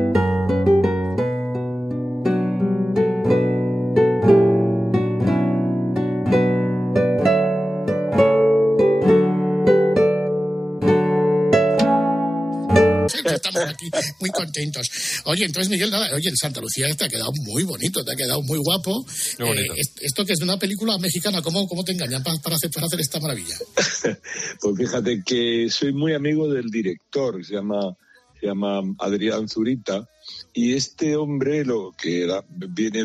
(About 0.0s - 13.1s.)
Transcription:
Already playing: G2 B3 E4 B4
0.15 F#2 A#4
0.49 C#4 B4
0.66 G4
0.84 C#4 F#4 A#4
1.18 B2 B4
1.55 F#4
1.91 D4
2.25 F#3 D4 F#4
2.60 G3
2.96 F#3 F#4 A4
3.24 B2 F#3 D4
3.30 F#4 B4
3.96 F#4 A4
4.22 A#2 F#3 C#4
4.28 E4 G4
4.94 D4 F#4
5.20 B2 F#3 D4
5.27 C#4 E4
5.96 D4 F#4
6.26 B2 F#3
6.30 D4 F#4 B4
6.96 B4 D5
7.18 D3 F#3
7.23 D4 C#5 E5
7.88 B4 D5
8.12 C#3 A3 E4
8.18 A4 C#5
8.79 G4 B4
9.02 D3 F#3
9.06 D4 F#4 A4
9.67 G4 B4
9.96 A4 D5
10.82 D3 F#3
10.86 D4 F#4 A4
11.53 C#5 E5
11.77 E3 A3
11.82 C#4
12.69 F#2 A3
12.74 D4 A4 D5

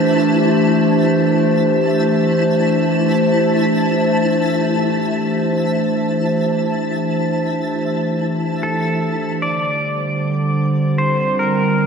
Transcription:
Already playing: E3 A3 D4 E4 G4 C5 A5
8.63 A4
9.40 D3 G4 D5 A5
9.63 G3
10.72 F4
10.80 C4
10.98 C5
11.39 A#4

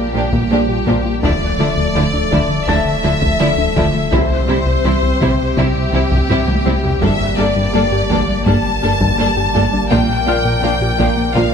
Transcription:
Already playing: A#1 G3 A#3 F4 G4 D5 A#5 A#6
0.14 A#2 F3 A#3 D4 G4
0.33 A#2 A#3, taiko
0.50 A#2 F3 A#3 D4 G4
0.68 A#2 G4
0.86 A#2 F3 A#3 D4 G4, taiko
1.05 A#3 F4
1.23 D1 D2 D3 F3 A3 D4 E4 A4 D5 E5, taiko
1.41 D2
1.59 D3 F3 A3 D4 E4
1.77 D2 D3
1.95 D2 D3 F3 A3 D4 E4
2.13 D2 D4
2.31 D2 D3 F3 A3 D4 E4, taiko
2.49 D3
2.67 D2 D3 F3 A3 D4 E4 E5 A5 A6, taiko
2.85 D3
3.03 D2 D3 F3 A3 D4 E4
3.22 D2 D3, taiko
3.39 D3 F3 A3 D4 E4
3.57 D2 D4
3.76 D2 D3 F3 A3 D4 E4, taiko
3.95 D3 A3
4.12 C2 C3 G3 C4 E4 G4 C5, taiko
4.30 C2
4.48 C3 G3 C4 E4
4.66 C2 C3
4.84 C2 C3 E3 G3 C4 E4
5.03 C2 C4
5.20 C2 C3 G3 C4 E4, taiko
5.39 C3
5.57 C2 C3 G3 C4 E4 G4, taiko
5.76 C3
5.93 C2 C3 E3 G3 C4 E4
6.11 C2 C3, taiko
6.29 C3 G3 C4 E4, taiko low-mid
6.47 C2 C4, taiko high
6.65 C2 C3 G3 C4 E4, taiko high
6.84 C3 G3, taiko low
7.01 G1 G2 G3 A#3 D4 A4 D5 E5, taiko
7.20 G2
7.37 G2 G3 A#3 D4 A4 D5
7.56 G2 G3
7.74 G2 G3 A#3 D4 A4
7.92 G2 G4
8.10 G2 G3 A#3 D4 A4, taiko
8.28 G3
8.46 G2 G3 A#3 D4 A4 A5, taiko
8.65 G3
8.82 G2 G3 A#3 D4 A4
9.01 G2 G3, taiko
9.18 G2 G3 A#3 D4 A4
9.37 G2 G4
9.54 G2 G3 A#3 D4 A4, taiko
9.72 G3 D4
9.90 A#1 A#2 F3 A#3 D4 F4 A#4 G5, taiko
10.08 A#2
10.26 A#2 F3 A#3 D4 F4 F6
10.45 A#2 A#3
10.63 A#2 F3 A#3 D4 F4
10.81 A#2 G4
10.98 A#2 F3 A#3 D4 F4, taiko
11.17 A#3
11.34 A#2 F3 A#3 D4 F4 F5, taiko

